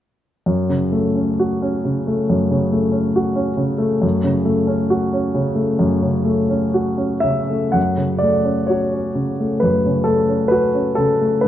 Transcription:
0.46 F#2
0.69 C#3
0.92 A3
1.16 C#4
1.40 F#4
1.62 C#4
1.85 C#3
2.07 A3
2.29 F#2
2.51 C#3
2.72 A3
2.92 C#4
3.16 F#4
3.36 C#4
3.57 C#3
3.78 A3
4.02 F#2
4.24 C#3
4.45 A3
4.67 C#4
4.90 F#4
5.13 C#4
5.35 C#3
5.55 A3
5.79 F#2
6.02 C#3
6.25 A3
6.50 C#4
6.74 F#4
6.98 C#4
7.20 C#3 E5
7.50 A3
7.72 F#2 F#5
7.97 C#3
8.19 A3 D5
8.44 C#4
8.67 F#4 C#5
8.94 C#4
9.15 C#3
9.40 A3
9.60 F#2 B4
9.86 C#3
10.04 A3 A4
10.29 C#4
10.48 F#4 B4
10.74 C#4
10.95 C#3 A4
11.21 A3
11.41 G#2 B4

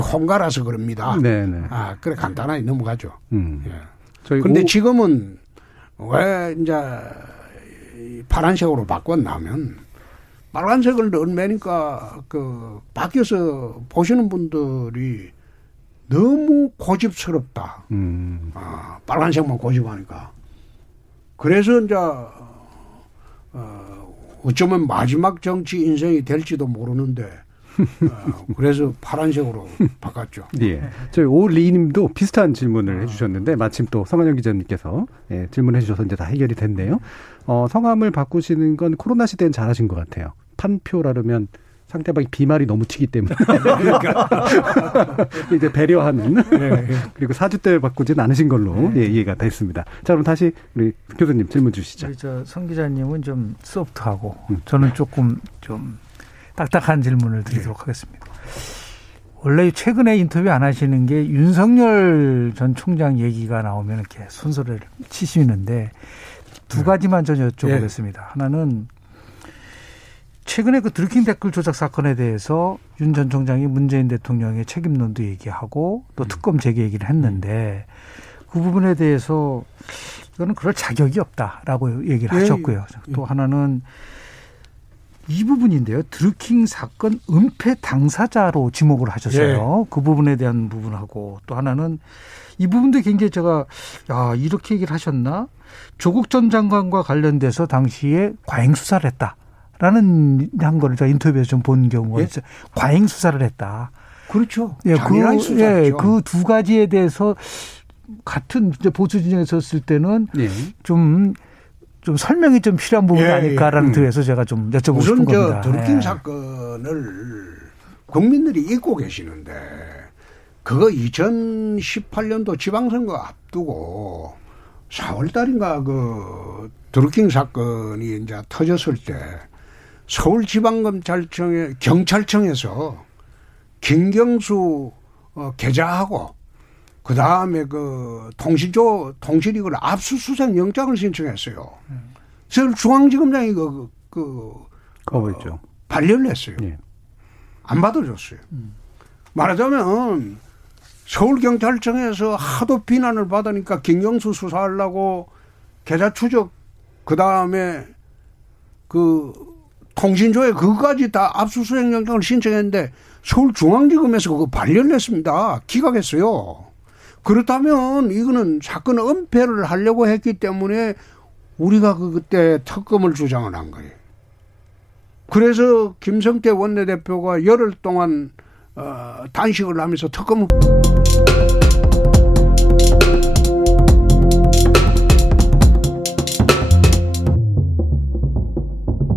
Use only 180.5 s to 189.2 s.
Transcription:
Already playing: F1 F4 C5 F5
180.61 closed hi-hat, high conga
180.84 F1, closed hi-hat, high bongo
180.97 high conga
181.06 open hi-hat
181.10 closed hi-hat
181.13 closed hi-hat
181.18 high bongo
181.27 snare, high conga
181.40 low conga
181.49 closed hi-hat
181.61 kick, snare, closed hi-hat, high bongo, high conga
181.71 D#1, closed hi-hat
181.84 kick
181.92 closed hi-hat, high bongo, low conga
182.05 high conga
182.13 F1, kick, closed hi-hat, low conga
182.36 closed hi-hat, high bongo, high conga
182.58 closed hi-hat
182.70 high bongo, high conga
182.79 open hi-hat
182.84 closed hi-hat
182.87 closed hi-hat
182.92 low conga
183.01 snare, high conga
183.14 high bongo
183.23 closed hi-hat
183.36 kick, closed hi-hat, high conga
183.44 closed hi-hat, high bongo
183.66 F1, closed hi-hat
183.79 high conga
183.88 F1, kick, closed hi-hat, high bongo
184.10 closed hi-hat, high conga
184.22 high bongo
184.31 F1, closed hi-hat
184.44 high conga
184.53 open hi-hat
184.58 closed hi-hat
184.60 closed hi-hat
184.65 high bongo
184.74 snare, high conga
184.87 low conga
184.96 closed hi-hat, high bongo
185.09 kick, snare, closed hi-hat, high conga
185.18 D#1, closed hi-hat
185.31 kick
185.39 closed hi-hat, high bongo, low conga
185.53 high conga
185.61 kick, closed hi-hat, low conga
185.75 high bongo
185.84 closed hi-hat, high conga
186.06 closed hi-hat
186.18 closed hi-hat, high bongo, high conga
186.27 open hi-hat
186.32 closed hi-hat
186.35 closed hi-hat
186.40 low conga
186.48 snare, high bongo, high conga
186.62 low conga
186.71 F2, closed hi-hat
186.83 kick, snare, closed hi-hat, high conga
186.93 closed hi-hat, high bongo
187.14 closed hi-hat
187.27 high bongo, high conga
187.36 A#3 F4 C5, high bongo, sub drop
187.57 high conga
187.79 high bongo
187.92 high conga
188.01 open hi-hat
188.15 high bongo
188.23 high conga
188.36 low conga
188.57 high bongo, high conga
188.88 high bongo, low conga
189.00 high conga
189.10 low conga

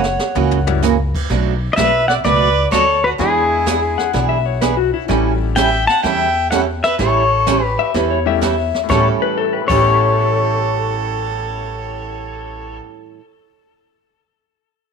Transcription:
Already playing: F#1 C#5 F#5
0.04 snare
0.19 snare
0.35 C#2 C#3 E3 A#3 C#4 F#4, floor tom
0.51 floor tom
0.67 G3 A#3 C#4 E4 F#4, floor tom
0.83 C#3 E3 A#3 C#4 F#4, snare, hi-hat pedal
1.15 kick, crash
1.30 B1 B2 F#3 A3 D4 F#4, brush sweep, kick, snare
1.73 B2 F#3 B4 D#5 E5
1.77 B1 A3 D4 F#4, kick, snare, hi-hat pedal
2.08 D5 F#5, snare
2.24 C#2 B2 F#3 A3 D4 F#4 B4 D5, brush sweep, kick, snare
2.71 D2 B2 F#3 A3 D4 F#4 A4 C#5, kick, snare, hi-hat pedal
3.04 F#4 B4
3.18 E2 E3 G#3 B3 D4 E4 G#4, brush sweep, kick, snare
3.66 E3 B3 D4 G#4, kick, snare, hi-hat pedal
3.98 F#5, snare
4.13 B1 E3 B3 D4 G#4, brush sweep, kick, snare
4.29 E5
4.46 C#5
4.61 E3 B3 D4 G#4 B4, kick, snare, hi-hat pedal
4.77 F#4
4.94 E4
5.08 A1 E3 G3 A3 C#4 E4 G4 A4, brush sweep, kick, snare
5.56 E3 G3 C#4 E4 A4 E5 G5, kick, snare, hi-hat pedal
5.87 F#5 A5, snare
6.04 E2 E3 G3 C#4 E4 A4 E5 G5, brush sweep, kick, snare
6.51 E3 G3 C#4 E4 A4 C#5 F#5, kick, snare, hi-hat pedal
6.83 B4 E5, snare
6.99 A1 E3 G3 C#4 E4 A4 C#5, brush sweep, kick, snare
7.47 E3 G3 C#4 E4 A4, kick, snare, hi-hat pedal
7.64 G4 B4
7.79 E5
7.94 E2 E3 G3 C#4 E4 A4 B4, brush sweep, kick, snare
8.11 C#5
8.26 G3 A3 C#4 E4 G4 E5
8.41 E3 G3 C#4 E4 A4 E5, kick, snare, hi-hat pedal
8.74 snare
8.84 A2 A3
8.89 A1 A2 E3 G3 B3 C#4 E4 A4 C#5, kick, snare
8.95 G4
9.22 B4
9.37 A4 B4
9.44 E5
9.53 B4 G5
9.62 A2 B5
9.67 A1 A2 E3 G3 A3 B3 C#4 A4 C#5, kick, crash
9.71 C#4 E4 A4 E6
9.76 G4
9.83 G6
9.94 B6

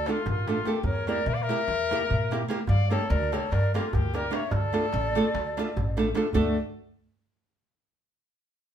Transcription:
Already playing: A4
0.06 A3 D4 F4 A4, darbuka tek
0.26 A1 F4 A#4, darbuka dum
0.43 G4 A#4
0.47 A3 D4 F4 A4, darbuka tek
0.65 A3 D4 F4 G4 A4 A#4, darbuka tek
0.75 darbuka tek
0.83 E2 A#4 C#5, darbuka dum
1.07 A#3 E4 G4 A#4 D5, darbuka tek
1.17 darbuka tek
1.26 A#2 A#4 E5, darbuka tek
1.34 D5 F5
1.42 A#4 E5
1.49 A#3 E4 G4 A#4, darbuka tek
1.59 darbuka tek
1.68 E2, darbuka tek
1.91 A#3 E4 G4 A#4, darbuka tek
2.10 A#2, darbuka dum
2.31 A#3 E4 G4 A#4, darbuka tek
2.48 A#3 E4 G4 A#4, darbuka tek
2.59 darbuka tek
2.67 G2 D5 F5, darbuka dum
2.90 A#3 D4 G4 A4 A#4 C#5, darbuka tek
3.01 darbuka tek
3.09 D2 A#4 D5, darbuka tek
3.32 A#3 D4 G4 A4 A#4 C#5, darbuka tek
3.43 darbuka tek
3.52 G2 A#4 D5, darbuka tek
3.64 darbuka tek
3.74 A#3 D4 F4 G4 A4 A#4, darbuka tek
3.93 D2 G4 A#4, darbuka dum
4.14 A#3 D4 G4 A#4 D5, darbuka tek
4.31 A#3 D4 G4 A#4 C#5 E5, darbuka tek
4.42 darbuka tek
4.51 D2 A4 D5, darbuka dum
4.72 A3 D4 F4 A4, darbuka tek
4.84 darbuka tek
4.93 A1, darbuka tek
5.05 darbuka tek
5.15 A3 D4 F4 A4
5.26 darbuka tek
5.35 D2, darbuka tek
5.57 A3 D4 F4 A4, darbuka tek
5.68 darbuka tek
5.77 A1, darbuka dum
5.97 A3 D4 F4 A4, darbuka tek
6.06 darbuka tek
6.14 A3 D4 F4 A4, darbuka tek
6.24 darbuka tek
6.33 D2 A3 D4 F#4 A4 D5, darbuka dum

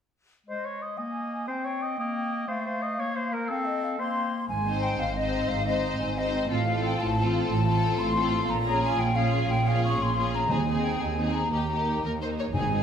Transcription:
0.46 G#3 C5 D#5
0.65 C#5
0.82 D#5
0.97 A#3 D#5 G#5
1.47 C4 C5 G5
1.64 C#5
1.82 D#5
1.98 A#3 D#5
2.46 A3 C5 F5
2.66 C5
2.82 D#5
2.99 A#3 C#5
3.16 C5
3.32 A#4
3.49 C4 A4 F5
3.65 D#5
3.83 F5
3.98 A#3 C5 F5 C6
4.49 G#1 G#2 G#5
4.66 C4 D#4 C5
4.83 G5
4.99 G#1 G#2 F5
5.17 C4 D#4 C5 D#5
5.49 G#1 G#2 F5
5.65 C4 D#4 C5 D#5
6.00 G#1 G#2 G#5
6.17 C4 D#4 C5 D#5
6.50 A1 A2 C4 F4 A4 F5
6.66 C4 F4 A4
6.84 G5
6.99 A1 A2 A5
7.16 C4 F4 A4
7.49 A1 A2 A5
7.66 C4 F4 A4
7.99 A1 A2 C6
8.16 C4 F4 A4
8.49 A#1 A#2 A#5
8.65 C#4 F4 G#4
8.83 G#5
8.99 A#1 A#2 G5
9.15 C#4 F4 G#4 F5
9.49 A#1 A#2 G5
9.66 C#4 F4 G#4 F5
9.84 C#6
9.99 A#1 A#2 C6
10.15 C#4 F4 G#4
10.34 A#5
10.49 D#2 D#3 C4 D#4 G#4 G#5
10.66 C4 D#4 G#4
10.83 G5
11.01 D#2 G#5
11.18 C4 D#4 G#4
11.33 A#5
11.51 D#2 A#3 D#4 G4 A#5
11.69 A#3 D#4 G4
12.03 D#2 A#4
12.20 A#3 D#4 C5
12.39 C#5
12.53 G#1 G#2 C4 D#4 G#4 G#5
12.71 C4 D#4 G#4

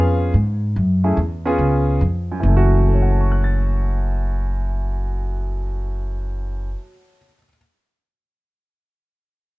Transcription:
Already playing: F2 B3 C#4 F4 G#4 B4 F5
0.34 G#2
0.76 F#2
1.04 A3 C#4 E4 G#4
1.17 E2
1.46 B3 C#4 F4 G#4
1.58 C#2
2.01 F2
2.32 F#2
2.40 F#1 E3
2.48 A3
2.57 F#4
2.87 A4
2.94 C#5
3.02 F#5
3.11 A5
3.21 C#6
3.32 F#6
3.44 A6

